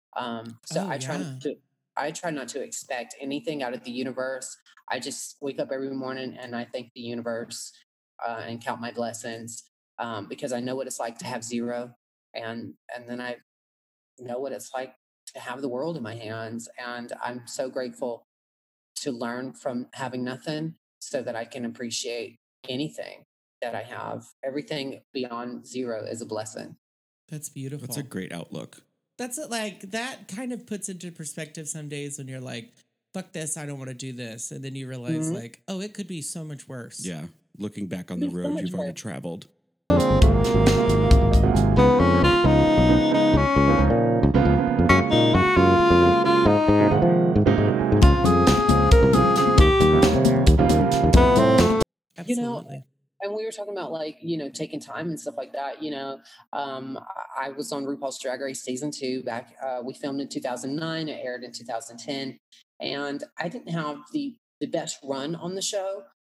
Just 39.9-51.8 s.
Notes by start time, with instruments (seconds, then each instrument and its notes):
Already playing: grand piano D3 F3
39.90 grand piano G#3 A#3 G#4
39.98 tenor saxophone C4, muted fretless electric bass stroke, closed hi-hat
40.10 fretless electric bass G1
40.20 fretless electric bass G#1, grand piano C3 F#3 G#3 A#3 F4, tenor saxophone A#3, kick, closed hi-hat
40.44 snare, closed hi-hat
40.54 fretless electric bass G#1, grand piano C3 F#3 G#3 A#3 F4
40.66 snare, closed hi-hat
40.76 grand piano C3 F#3 G#3 A#3 F4
40.88 fretless electric bass G#1, closed hi-hat
41.11 fretless electric bass G#1, kick, closed hi-hat
41.21 fretless electric bass G#1
41.32 grand piano D#5, kick, closed hi-hat
41.43 grand piano C3 F#3 G#3 A#3 F4 F#5
41.54 fretless electric bass G#1, grand piano G#5, closed hi-hat
41.76 fretless electric bass C#2, grand piano C#3 F3 G#3 B3 D#4, tenor saxophone B3
42.00 fretless electric bass F2, tenor saxophone C#4
42.22 fretless electric bass C#2, tenor saxophone F4
42.43 fretless electric bass C#2, grand piano C#3 F3 G#3 B3 F4, tenor saxophone D#4
42.67 muted fretless electric bass stroke
42.78 fretless electric bass B1
42.89 grand piano C#3 F3 G#3 B3 D#4
43.10 grand piano C#3 F3 G#3 B3 D#4, tenor saxophone D#4
43.34 fretless electric bass C#2, tenor saxophone C#4
43.56 fretless electric bass C#2
43.67 grand piano C#3 F3 A#3 B3 D#4
43.78 fretless electric bass C#2, grand piano C#3 F3 A#3 C#4 D#4
43.90 fretless electric bass A#2
44.23 fretless electric bass C#2
44.34 fretless electric bass C#2, grand piano C#3 F3 A#3 B3 F4
44.45 fretless electric bass C#2
44.57 grand piano C#3 F3 A#3 B3 F4
44.67 muted fretless electric bass stroke
44.79 fretless electric bass F2
44.89 fretless electric bass F#2, grand piano C#3 F#3 G#3 A#3 F4, tenor saxophone C#4
45.11 fretless electric bass A#2, tenor saxophone D#4
45.35 fretless electric bass F#2, tenor saxophone F#4
45.46 muted fretless electric bass stroke
45.56 fretless electric bass F#2, grand piano C#3 F#3 G#3 A#3 F4, tenor saxophone F4
45.79 muted fretless electric bass stroke
45.90 fretless electric bass F2
46.00 grand piano C#3 F#3 G#3 A#3 F4
46.24 grand piano C#3 F#3 G#3 A#3 F4, tenor saxophone F4
46.45 fretless electric bass G#2, tenor saxophone D#4
46.68 fretless electric bass G#2
46.79 grand piano C3 F#3 G#3 A#3 D#4
46.90 fretless electric bass G#2, grand piano C3 D#3 G#3 A#3 F#5
47.02 fretless electric bass F3
47.36 fretless electric bass G#2
47.46 fretless electric bass G#2, grand piano C3 F#3 G#3 A#3 D#4
47.58 fretless electric bass G#2, grand piano D#5
47.67 grand piano C3 F#3 G#3 A#3 D#4
47.79 grand piano G#5, muted fretless electric bass stroke
47.92 fretless electric bass G#2
48.01 fretless electric bass C#2, grand piano C#3 F3 G#3 C4 F4, tenor saxophone F4, kick, closed hi-hat, muted conga
48.24 fretless electric bass F2, tenor saxophone G#4, closed hi-hat, low conga
48.47 fretless electric bass C#2, snare, closed hi-hat
48.58 muted fretless electric bass stroke, muted conga
48.68 fretless electric bass C#2, grand piano C#3 F3 G#3 C4 F4, closed hi-hat, high conga
48.91 tenor saxophone A#4, muted fretless electric bass stroke, kick, closed hi-hat
49.03 fretless electric bass C2
49.13 grand piano C#3 F3 G#3 C4 F4, tenor saxophone G#4, closed hi-hat, muted conga, low conga
49.24 low conga
49.36 grand piano C#3 F3 G#3 C4 G#4, tenor saxophone G#4, snare, closed hi-hat
49.47 high conga
49.58 fretless electric bass D#2, tenor saxophone G4, kick, closed hi-hat, muted conga
49.70 low conga
49.80 fretless electric bass D#2, closed hi-hat, low conga
49.92 grand piano C#3 F3 G3 A#3 D#4
50.02 fretless electric bass D#2, grand piano D#3 F3 G3 A#3 C#5, snare, closed hi-hat
50.13 fretless electric bass C3, muted conga
50.25 closed hi-hat, high conga
50.36 low conga
50.47 fretless electric bass D#2, kick, closed hi-hat
50.58 fretless electric bass D#2, grand piano C#3 F3 G3 A#3 F4
50.69 fretless electric bass D#2, grand piano A#4, closed hi-hat, muted conga, low conga
50.79 grand piano C#3 F3 G3 A#3 F4, low conga
50.92 muted fretless electric bass stroke, snare, closed hi-hat
51.04 fretless electric bass D#2
51.13 fretless electric bass F2, grand piano C3 F3 G3 A3 E4, tenor saxophone B3, kick, closed hi-hat, muted conga
51.26 low conga
51.36 fretless electric bass A2, tenor saxophone C4, closed hi-hat, low conga
51.58 fretless electric bass F2, tenor saxophone A3, snare, closed hi-hat
51.70 muted fretless electric bass stroke, muted conga
51.79 grand piano C3 F3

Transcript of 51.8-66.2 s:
You know, Absolutely. and we were talking about like you know taking time and stuff like that you know um i I was on rupaul's drag race season two back uh, we filmed in 2009 it aired in 2010 and i didn't have the the best run on the show